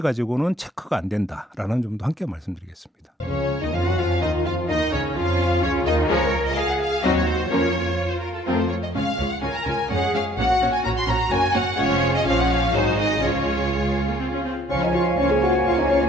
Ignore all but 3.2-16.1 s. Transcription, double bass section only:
X:1
M:3/4
L:1/16
Q:1/4=126
K:Ebdor
V:1 name="Double bass section" clef=bass
D,,3 E,, F,, G,, F,,2 E,,2 F,,2 | E,,2 D,,2 F,,4 D,,2 E,,2 | D,,4 z4 E,,4 | F,,4 z4 F,,4 |
[K:Db] D,,2 D,,2 D,,2 D,,2 F,,2 F,,2 | B,,,2 B,,,2 B,,,2 B,,,2 G,,,2 G,,,2 | F,,,4 B,,,4 A,,,4 | D,,8- D,,2 z2 |
D,,4 D,,4 D,,4 |]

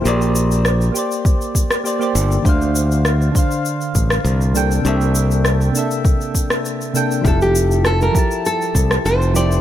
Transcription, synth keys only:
X:1
M:4/4
L:1/16
Q:1/4=100
K:Cmix
V:1 name="Synth keys"
[B,Gcd]6 [B,Gcd]6 [B,Gcd] [B,Gcd]3 | [D,Dcf]6 [D,Dcf]8 [C,B,DAg]2 | [C,B,DAe]6 [C,B,DAe]8 [C,B,DAg]2 | [F,EGA]6 [F,EGa]8 [F,EGc]2 |]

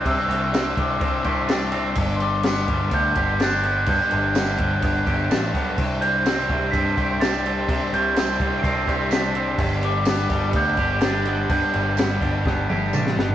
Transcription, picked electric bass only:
X:1
M:4/4
L:1/16
Q:1/4=126
K:G
V:1 name="Picked electric bass" clef=bass
C, z C,,4 C,,2 C,,2 C,,6 | G,,,6 G,,,2 D,,2 G,,,6 | G,, z G,,,4 G,,,2 G,,,2 G,,,2 A,,,2 B,,,2 | C,,6 C,,2 G,,2 C,,6 |
C, z C,,4 C,,2 C,,2 C,,6 | G,,,6 G,,,2 D,,2 G,,,6 | G,, z G,,,4 G,,,2 G,,,2 G,,,2 A,,,2 G,,,2 |]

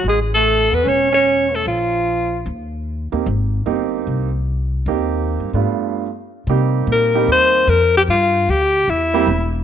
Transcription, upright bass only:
X:1
M:4/4
L:1/8
Q:"Swing" 1/4=150
K:Cphr
V:1 name="Upright bass" clef=bass
=A,,,3 =E,, =E,,,4 | B,,,4 E,,3 E,, | A,,,2 G,,,2 C,,4 | E,,2- (3E,, G,, A,, z4 |
C,2 B,,2 E,,2 F,,2 | G,,2 =D,,2 =E,,2 =E,,,2 |]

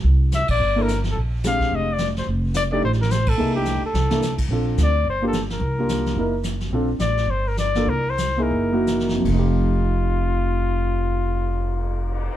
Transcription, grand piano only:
X:1
M:4/4
L:1/8
Q:"Swing" 1/4=216
K:Fmix
V:1 name="Grand piano"
z4 z [B,D=EA] z2 | z2 [_A,CDG]3 z3 | z3 [A,DEG] z4 | [B,E=E_A] [=A,D_EG]2 z2 [B,D=E=A] z2 |
[CDFA]3 z2 [B,DFG] z2 | z [B,DFG]3 [B,E=EB] z3 | [CDFA] z6 [B,DFA] | z3 [B,^D=E^G]2 [B,_E_F_G]3 |
[F,,F,A,EG]8- | [F,,F,A,EG]8 |]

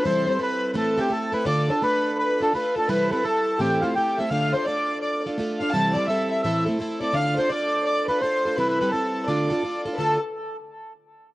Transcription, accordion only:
X:1
M:4/4
L:1/16
Q:"Swing" 1/4=169
K:Ddor
V:1 name="Accordion"
c2 c2 B3- B/2 B/2 A2 G2 A2 B2 | d2 A2 B4 B2 A2 B2 A2 | B2 B2 A4 G2 F2 G2 e2 | f2 c2 d4 d2 z4 f2 |
a2 d2 e2 e2 e2 z4 d2 | f2 c2 d4 d2 B2 c4 | (3B2 B2 B2 A4 d6 z2 | A2 z12 z2 |]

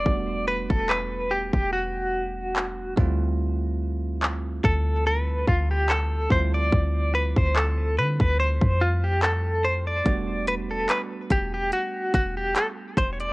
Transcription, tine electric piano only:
X:1
M:4/4
L:1/8
Q:"Swing 16ths" 1/4=72
K:Ephr
V:1 name="Tine electric piano"
[G,A,B,D^F]6- [G,A,B,DF] [G,A,CE=F]- | [G,A,CEF]6- [G,A,CEF] [G,A,CEF]- | [G,A,CEF]6- [G,A,CEF] z | [G,A,B,D^F]8 |]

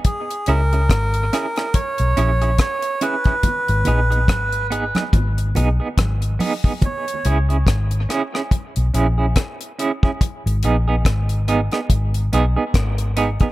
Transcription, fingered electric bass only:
X:1
M:4/4
L:1/16
Q:"Swing 16ths" 1/4=71
K:C#dor
V:1 name="Fingered electric bass" clef=bass
z2 C,,2 G,,,2 z3 B,,, A,,,2 z4 | z G,,, A,,,2 G,,,3 z G,,,2 B,,, z G,,,2 z2 | z2 C,,2 G,,,2 z3 B,,, A,,,2 z4 | z G,,, A,,,2 G,,,3 z G,,,2 B,,, z G,,,3 z |]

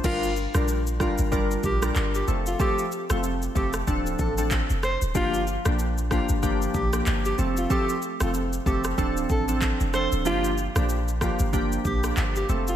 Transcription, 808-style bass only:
X:1
M:4/4
L:1/16
Q:"Swing 16ths" 1/4=94
K:Gm
V:1 name="808-style bass" clef=bass
G,,,3 B,,,4 G,,,3 B,,,2 G,,,2 F,,,2 | z3 F,,,3 F,,,2 D,,,2 A,,,3 F,,,2 D,,, | G,,,3 B,,,4 G,,,3 B,,,2 G,,,2 F,,,2 | z3 F,,,3 F,,,2 D,,,2 A,,,3 F,,,2 D,,, |
G,,,3 B,,,4 G,,,3 B,,,2 G,,,2 F,,,2 |]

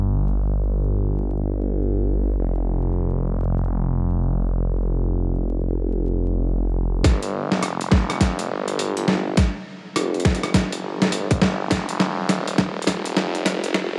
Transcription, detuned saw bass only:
X:1
M:4/4
L:1/16
Q:"Swing 16ths" 1/4=103
K:Fmix
V:1 name="Detuned saw bass" clef=bass
G,,,16 | F,,,16- | F,,,16 | G,,, G,,,3 F,,,6 G,,,3 G,,,3 |
z4 F,,,6 G,,,3 G,,, G,,,2 | F,,, F,,,3 E,,,6 F,,,3 F,,,3 |]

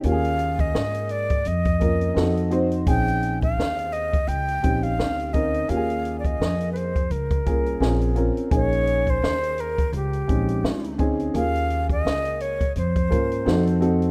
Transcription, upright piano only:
X:1
M:4/4
L:1/8
Q:"Swing 16ths" 1/4=85
K:Bbdor
V:1 name="Upright piano"
[B,DFGA]4 z [B,DFB] [CE_G=A] [CEGc] | [CDEA]4 z [CDEG]2 [CDEB] | [B,DFGA]4 z [B,DFA] [CDFA] [CDFB] | [B,DEA]4 z [A,CDE]2 [CDEA] |
[B,DFA]4 z [B,DFB] [CE_G=A] [CEGA] |]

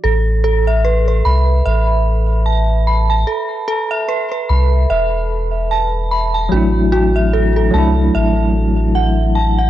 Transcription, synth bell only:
X:1
M:4/4
L:1/16
Q:"Swing 16ths" 1/4=74
K:Ador
V:1 name="Synth bell"
A z A e B B b2 e z3 a2 b a | A z A e B B b2 e z3 a2 b a | F z F e A A a2 e z3 f2 a f |]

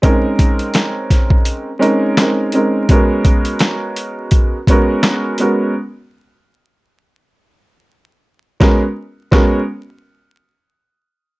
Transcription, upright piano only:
X:1
M:4/4
L:1/8
Q:"Swing 16ths" 1/4=84
K:A#phr
V:1 name="Upright piano"
[G,^B,CDA]4- [G,B,CDA] [G,B,CDA] [G,B,CDA] [G,B,CDA] | [G,B,CFA]4- [G,B,CFA] [G,B,CFA]2 [G,B,CFA] | z8 | [G,B,CFA] z [G,B,CFA] z4 z |]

